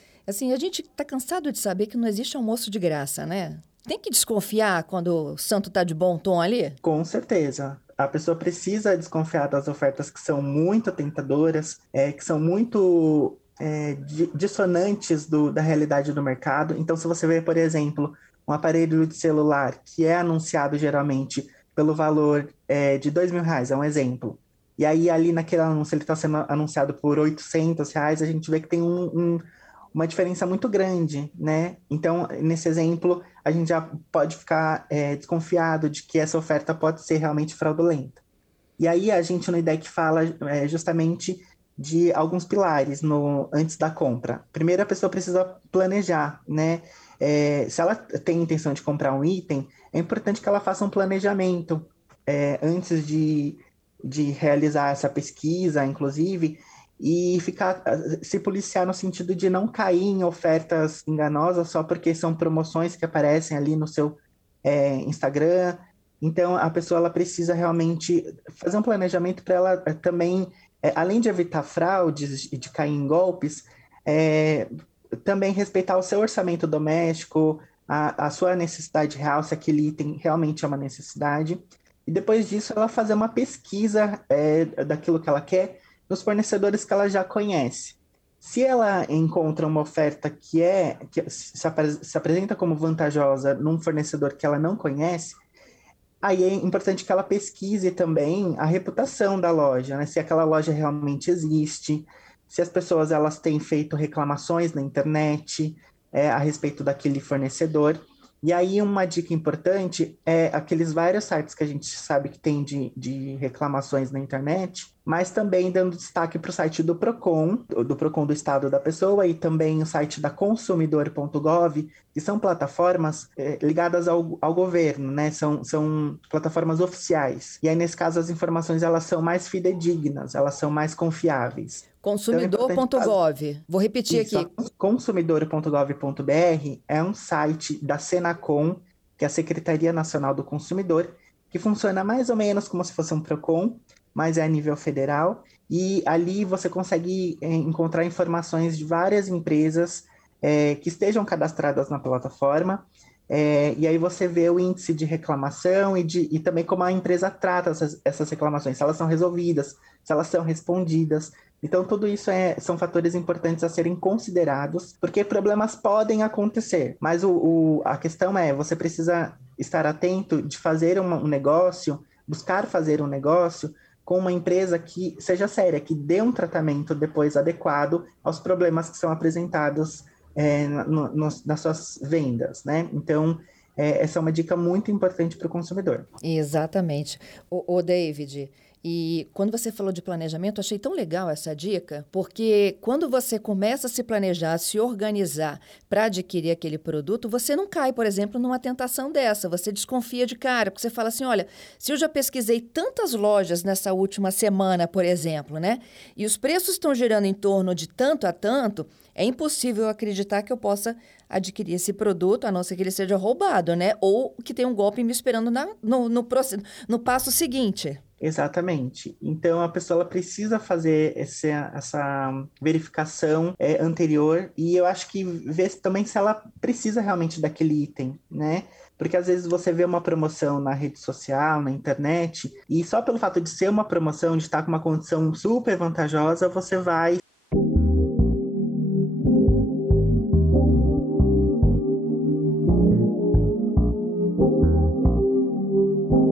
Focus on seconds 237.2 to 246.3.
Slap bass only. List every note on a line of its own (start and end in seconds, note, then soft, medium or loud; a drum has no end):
237.54 muted slap bass stroke soft
237.76 238.02 D#2 medium
238.19 238.32 A#1 medium
239.25 muted slap bass stroke soft
239.47 239.60 G#1 medium
239.90 240.16 G#1 medium
240.33 240.76 D#2 medium
240.76 240.89 C2 medium
240.97 muted slap bass stroke soft
241.19 241.45 C2 medium
241.62 241.75 G1 medium
242.68 242.82 A#1 medium
242.90 243.03 A#2 medium
243.34 243.46 G#1 medium
243.76 243.89 A#1 medium
244.40 muted slap bass stroke soft
244.62 244.88 D#2 medium
245.05 245.18 A#1 medium
246.11 muted slap bass stroke soft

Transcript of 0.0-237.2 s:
assim, a gente está cansado de saber que não existe almoço de graça, né? Tem que desconfiar quando o santo está de bom tom ali? Com certeza a pessoa precisa desconfiar das ofertas que são muito tentadoras, é, que são muito é, dissonantes do, da realidade do mercado. Então, se você vê, por exemplo, um aparelho de celular que é anunciado geralmente pelo valor é, de dois mil reais, é um exemplo. E aí, ali naquele anúncio, ele está sendo anunciado por 800 reais, a gente vê que tem um, um uma diferença muito grande, né? Então, nesse exemplo, a gente já pode ficar é, desconfiado de que essa oferta pode ser realmente fraudulenta. E aí a gente no IDEC fala é, justamente de alguns pilares no, antes da compra. Primeiro, a pessoa precisa planejar, né? É, se ela tem intenção de comprar um item, é importante que ela faça um planejamento é, antes de de realizar essa pesquisa, inclusive, e ficar se policiar no sentido de não cair em ofertas enganosas só porque são promoções que aparecem ali no seu é, Instagram. Então a pessoa ela precisa realmente fazer um planejamento para ela é, também, é, além de evitar fraudes e de cair em golpes, é, também respeitar o seu orçamento doméstico, a, a sua necessidade real, se aquele item realmente é uma necessidade. E depois disso ela fazer uma pesquisa daquilo que ela quer nos fornecedores que ela já conhece. Se ela encontra uma oferta que é que se, apre se apresenta como vantajosa num fornecedor que ela não conhece, aí é importante que ela pesquise também a reputação da loja, né? Se aquela loja realmente existe, se as pessoas elas têm feito reclamações na internet é, a respeito daquele fornecedor. E aí, uma dica importante é aqueles vários sites que a gente sabe que tem de, de reclamações na internet, mas também dando destaque para o site do PROCON, do PROCON do estado da pessoa, e também o site da consumidor.gov, que são plataformas é, ligadas ao, ao governo, né? São, são plataformas oficiais. E aí, nesse caso, as informações elas são mais fidedignas, elas são mais confiáveis. Consumidor.gov. Então, é Vou repetir Isso, aqui. Consumidor.gov.br é um site da Senacom, que é a Secretaria Nacional do Consumidor, que funciona mais ou menos como se fosse um PROCON, mas é a nível federal. E ali você consegue é, encontrar informações de várias empresas é, que estejam cadastradas na plataforma. É, e aí você vê o índice de reclamação e, de, e também como a empresa trata essas, essas reclamações, se elas são resolvidas, se elas são respondidas. Então, tudo isso é, são fatores importantes a serem considerados, porque problemas podem acontecer, mas o, o a questão é: você precisa estar atento de fazer um negócio, buscar fazer um negócio com uma empresa que seja séria, que dê um tratamento depois adequado aos problemas que são apresentados é, no, no, nas suas vendas, né? Então, é, essa é uma dica muito importante para o consumidor. Exatamente. O, o David, e quando você falou de planejamento, achei tão legal essa dica, porque quando você começa a se planejar, a se organizar para adquirir aquele produto, você não cai, por exemplo, numa tentação dessa. Você desconfia de cara, porque você fala assim: olha, se eu já pesquisei tantas lojas nessa última semana, por exemplo, né? E os preços estão girando em torno de tanto a tanto, é impossível acreditar que eu possa adquirir esse produto, a não ser que ele seja roubado, né? Ou que tenha um golpe me esperando na, no, no, no, no passo seguinte. Exatamente. Então a pessoa precisa fazer esse, essa verificação é, anterior e eu acho que ver também se ela precisa realmente daquele item, né? Porque às vezes você vê uma promoção na rede social, na internet, e só pelo fato de ser uma promoção, de estar com uma condição super vantajosa, você vai e